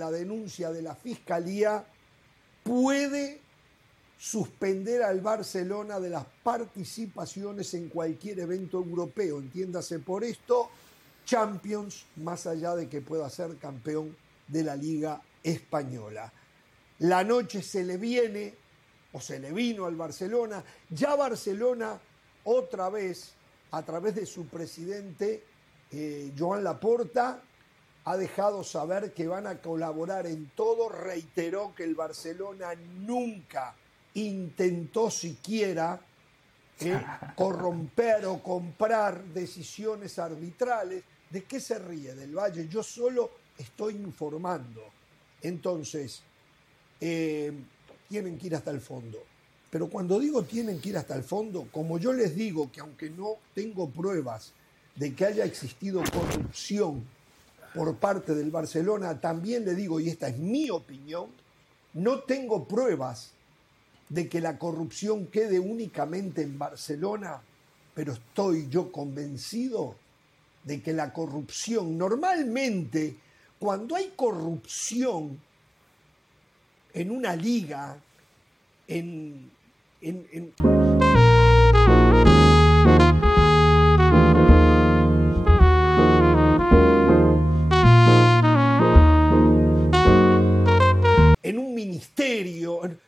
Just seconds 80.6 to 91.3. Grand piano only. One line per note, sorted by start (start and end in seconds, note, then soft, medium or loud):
80.64 81.12 G#3 medium
80.64 81.12 C#4 medium
80.64 81.12 F#4 soft
80.64 81.12 C5 soft
80.64 81.12 D#5 medium
81.87 82.44 F3 medium
81.87 82.44 A#3 soft
81.87 82.45 D#4 soft
81.87 82.45 G#4 soft
81.87 82.45 C5 medium
82.25 82.47 D#3 soft
82.25 82.47 G#3 soft
82.25 82.47 C#4 soft
82.25 82.47 F#4 soft
82.25 82.47 A#4 medium
82.85 82.98 F3 medium
82.85 82.98 A#3 medium
82.85 82.99 D#4 medium
82.85 82.99 G#4 soft
82.85 82.99 C5 medium
84.12 84.33 E3 soft
84.12 84.33 A3 soft
84.12 84.33 D4 soft
84.12 84.33 G4 soft
84.12 84.34 B4 medium
84.35 84.47 F3 soft
84.35 84.48 A#3 soft
84.35 84.48 D#4 soft
84.35 84.48 G#4 soft
84.35 84.49 C5 soft
84.49 85.52 F3 medium
84.49 85.52 A#3 soft
84.49 85.52 D#4 medium
84.49 85.53 G#4 medium
84.49 85.53 C5 medium
85.97 86.53 F3 soft
85.97 86.53 A#3 soft
85.97 86.54 D#4 soft
85.97 86.53 G#4 soft
85.97 86.54 C5 medium
86.71 87.07 D#3 medium
86.71 87.08 F#3 soft
86.71 87.08 G#3 soft
86.71 87.07 C#4 medium
86.71 87.08 A#4 medium
87.07 87.29 F3 medium
87.07 87.30 A#3 soft
87.07 87.30 D#4 medium
87.07 87.30 G#4 medium
87.07 87.30 C5 medium
88.06 88.19 F3 medium
88.06 88.19 A#3 medium
88.06 88.19 D#4 medium
88.06 88.19 G#4 soft
88.06 88.19 C5 medium
88.79 88.92 F3 medium
88.79 88.93 A#3 soft
88.79 88.93 D#4 medium
88.79 88.93 G#4 medium
88.79 88.94 C5 medium
89.30 89.87 F3 soft
89.30 89.87 A#3 soft
89.30 89.87 D#4 soft
89.30 89.88 G#4 soft
89.30 89.88 C5 medium
90.05 91.09 F#3 medium
90.05 91.09 A#3 medium
90.05 91.09 D#4 medium
90.05 91.09 G#4 soft
90.05 91.09 C5 medium